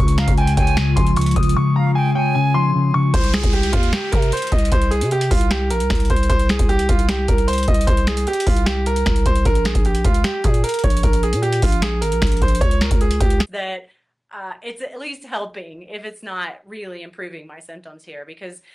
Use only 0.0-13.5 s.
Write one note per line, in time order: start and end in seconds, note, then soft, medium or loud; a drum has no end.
0.00 0.26 C#2 loud
0.00 0.76 C#3 medium
0.00 3.11 C#3 medium
0.00 3.11 G#3 medium
0.00 3.11 F4 medium
0.00 0.14 C#6 loud
0.08 closed hi-hat medium
0.18 0.37 F5 medium
0.18 0.34 A#5 medium
0.18 finger snap medium
0.18 snare loud
0.18 closed hi-hat medium
0.28 0.56 C#2 loud
0.28 kick loud
0.28 closed hi-hat medium
0.37 0.56 G5 medium
0.37 0.54 G#5 medium
0.37 closed hi-hat soft
0.47 closed hi-hat medium
0.57 0.95 C#2 loud
0.57 1.56 C#5 medium
0.57 0.74 G5 medium
0.57 1.13 G#5 loud
0.57 kick loud
0.57 closed hi-hat medium
0.67 closed hi-hat medium
0.77 1.15 C#3 medium
0.77 0.93 G#5 medium
0.77 finger snap loud
0.77 snare loud
0.77 closed hi-hat medium
0.96 1.35 C#2 loud
0.96 1.95 F3 medium
0.96 1.13 C6 medium
0.96 kick loud
0.96 closed hi-hat medium
1.07 closed hi-hat medium
1.16 1.35 C#3 medium
1.16 1.33 C#6 medium
1.16 closed hi-hat medium
1.21 closed hi-hat medium
1.26 closed hi-hat medium
1.31 closed hi-hat soft
1.36 1.55 C#2 loud
1.36 1.55 C#3 medium
1.36 1.53 D#6 medium
1.36 kick loud
1.36 closed hi-hat soft
1.43 closed hi-hat medium
1.49 closed hi-hat medium
1.56 2.34 C#3 loud
1.56 1.73 C#6 medium
1.76 1.95 F5 medium
1.76 1.92 A#5 medium
1.95 2.14 G5 medium
1.95 2.12 G#5 medium
2.15 3.14 C#5 loud
2.15 2.32 G5 medium
2.15 2.71 G#5 medium
2.35 2.73 C#3 medium
2.35 2.52 G#5 medium
2.54 3.14 F3 medium
2.54 2.92 C6 medium
2.75 2.93 C#3 medium
2.94 3.14 C#3 medium
2.94 3.11 C#6 medium
3.14 3.42 C2 loud
3.14 3.30 C5 medium
3.14 kick loud
3.14 closed hi-hat medium
3.14 downlifter medium
3.24 closed hi-hat medium
3.34 3.50 G#4 medium
3.34 finger snap medium
3.34 snare medium
3.34 closed hi-hat medium
3.43 3.72 C2 loud
3.43 kick loud
3.43 closed hi-hat medium
3.53 3.70 G4 medium
3.53 closed hi-hat soft
3.63 closed hi-hat medium
3.72 3.92 D#2 loud
3.72 3.89 F4 medium
3.72 kick medium
3.72 closed hi-hat medium
3.83 closed hi-hat medium
3.93 4.09 G4 medium
3.93 finger snap medium
3.93 snare loud
3.93 closed hi-hat medium
4.12 4.32 C3 loud
4.12 4.29 A#4 medium
4.12 kick loud
4.12 closed hi-hat medium
4.22 closed hi-hat medium
4.32 4.49 C5 medium
4.32 closed hi-hat medium
4.37 closed hi-hat medium
4.42 closed hi-hat medium
4.47 closed hi-hat soft
4.52 4.71 C2 loud
4.52 4.69 D#5 medium
4.52 kick medium
4.52 closed hi-hat soft
4.59 closed hi-hat medium
4.65 closed hi-hat medium
4.72 5.03 C2 loud
4.72 4.89 C5 medium
4.72 kick loud
4.72 closed hi-hat medium
4.82 closed hi-hat medium
4.91 5.08 G#4 medium
4.91 closed hi-hat medium
5.01 5.29 C3 loud
5.01 closed hi-hat medium
5.11 5.28 G4 medium
5.11 closed hi-hat soft
5.21 closed hi-hat medium
5.31 5.72 C2 loud
5.31 5.47 F4 medium
5.31 kick medium
5.31 open hi-hat medium
5.41 closed hi-hat medium
5.51 5.67 G4 medium
5.51 finger snap loud
5.51 snare loud
5.51 closed hi-hat medium
5.70 5.82 A#1 medium
5.70 6.07 A#4 medium
5.70 closed hi-hat medium
5.80 5.90 C2 loud
5.80 closed hi-hat medium
5.90 6.09 C2 loud
5.90 finger snap medium
5.90 kick medium
5.90 snare medium
5.90 closed hi-hat medium
5.95 closed hi-hat medium
6.00 closed hi-hat medium
6.05 closed hi-hat soft
6.10 6.29 C2 loud
6.10 6.27 C5 medium
6.10 kick medium
6.10 closed hi-hat soft
6.16 closed hi-hat medium
6.23 closed hi-hat medium
6.29 6.58 C2 loud
6.29 6.46 C5 loud
6.29 kick loud
6.29 closed hi-hat medium
6.39 closed hi-hat medium
6.49 6.66 G#4 medium
6.49 finger snap medium
6.49 snare medium
6.49 closed hi-hat soft
6.59 6.88 C2 loud
6.59 kick loud
6.59 closed hi-hat medium
6.69 6.86 G4 medium
6.69 closed hi-hat soft
6.79 closed hi-hat medium
6.89 7.27 C2 loud
6.89 7.06 F4 medium
6.89 kick loud
6.89 closed hi-hat medium
6.99 closed hi-hat medium
7.09 7.26 G4 medium
7.09 finger snap loud
7.09 snare loud
7.09 closed hi-hat medium
7.28 7.66 C2 loud
7.28 7.45 A#4 medium
7.28 kick loud
7.28 closed hi-hat medium
7.38 closed hi-hat medium
7.48 7.64 C5 medium
7.48 closed hi-hat medium
7.53 closed hi-hat medium
7.58 closed hi-hat medium
7.63 closed hi-hat soft
7.68 7.87 C2 loud
7.68 7.85 D#5 medium
7.68 kick medium
7.68 closed hi-hat soft
7.74 closed hi-hat medium
7.81 closed hi-hat medium
7.87 8.25 C2 loud
7.87 8.04 C5 medium
7.87 kick loud
7.87 closed hi-hat medium
7.97 closed hi-hat medium
8.07 8.24 G#4 medium
8.07 finger snap medium
8.07 snare medium
8.07 closed hi-hat medium
8.17 closed hi-hat medium
8.27 8.44 G4 medium
8.27 closed hi-hat soft
8.33 closed hi-hat medium
8.40 closed hi-hat medium
8.47 9.04 C2 loud
8.47 8.64 F4 medium
8.47 kick loud
8.47 open hi-hat medium
8.56 closed hi-hat medium
8.66 8.83 G4 medium
8.66 finger snap loud
8.66 snare loud
8.66 closed hi-hat medium
8.86 9.23 A#4 medium
8.86 closed hi-hat medium
8.96 closed hi-hat medium
9.06 9.25 C2 loud
9.06 finger snap medium
9.06 kick loud
9.06 snare medium
9.06 closed hi-hat medium
9.16 closed hi-hat medium
9.26 9.45 C2 loud
9.26 9.43 C5 medium
9.26 kick medium
9.26 closed hi-hat medium
9.35 closed hi-hat medium
9.45 9.74 A#1 loud
9.45 9.62 A#4 medium
9.45 kick loud
9.45 closed hi-hat medium
9.55 closed hi-hat medium
9.65 9.82 G#4 medium
9.65 finger snap medium
9.65 snare medium
9.65 closed hi-hat medium
9.75 10.03 A#1 loud
9.75 kick loud
9.75 closed hi-hat medium
9.85 10.02 G4 medium
9.85 closed hi-hat soft
9.95 closed hi-hat medium
10.05 10.24 C#2 loud
10.05 10.21 F4 medium
10.05 kick loud
10.05 closed hi-hat medium
10.14 closed hi-hat medium
10.24 10.41 G4 medium
10.24 finger snap medium
10.24 snare loud
10.24 closed hi-hat medium
10.44 10.63 A#2 loud
10.44 10.61 G#4 medium
10.44 kick loud
10.44 closed hi-hat medium
10.54 closed hi-hat medium
10.64 10.80 A#4 medium
10.64 closed hi-hat medium
10.69 closed hi-hat medium
10.74 closed hi-hat medium
10.79 closed hi-hat soft
10.84 11.03 A#1 loud
10.84 11.00 C#5 medium
10.84 kick medium
10.84 closed hi-hat soft
10.90 closed hi-hat medium
10.97 closed hi-hat medium
11.03 11.34 A#1 loud
11.03 11.20 A#4 medium
11.03 kick loud
11.03 closed hi-hat medium
11.13 closed hi-hat medium
11.23 11.40 G#4 medium
11.23 closed hi-hat medium
11.33 11.61 A#2 loud
11.33 closed hi-hat medium
11.42 11.59 G4 medium
11.42 closed hi-hat soft
11.53 closed hi-hat medium
11.62 12.03 A#1 loud
11.62 11.80 F4 medium
11.62 kick loud
11.62 open hi-hat medium
11.72 closed hi-hat medium
11.82 11.99 G#4 medium
11.82 finger snap loud
11.82 snare loud
11.82 closed hi-hat medium
12.01 12.13 G#1 medium
12.01 12.39 A#4 medium
12.01 closed hi-hat medium
12.12 12.21 A#1 loud
12.12 closed hi-hat medium
12.22 12.41 A#1 loud
12.22 finger snap medium
12.22 kick loud
12.22 snare medium
12.22 closed hi-hat medium
12.27 closed hi-hat medium
12.32 closed hi-hat medium
12.37 closed hi-hat soft
12.41 12.60 A#1 loud
12.41 12.59 C5 medium
12.41 kick medium
12.41 closed hi-hat soft
12.48 closed hi-hat medium
12.55 closed hi-hat medium
12.61 12.90 C#2 loud
12.61 12.78 C#5 loud
12.61 kick loud
12.61 closed hi-hat medium
12.71 closed hi-hat medium
12.81 12.98 A#4 medium
12.81 finger snap medium
12.81 snare loud
12.81 closed hi-hat medium
12.91 13.19 C#2 loud
12.91 kick loud
12.91 closed hi-hat medium
13.01 13.18 G#4 medium
13.01 closed hi-hat soft
13.11 closed hi-hat medium
13.20 13.46 C#2 loud
13.20 13.37 G4 medium
13.20 kick loud
13.20 closed hi-hat medium
13.30 closed hi-hat medium
13.40 13.46 G#4 medium
13.40 finger snap medium
13.40 snare loud
13.40 closed hi-hat medium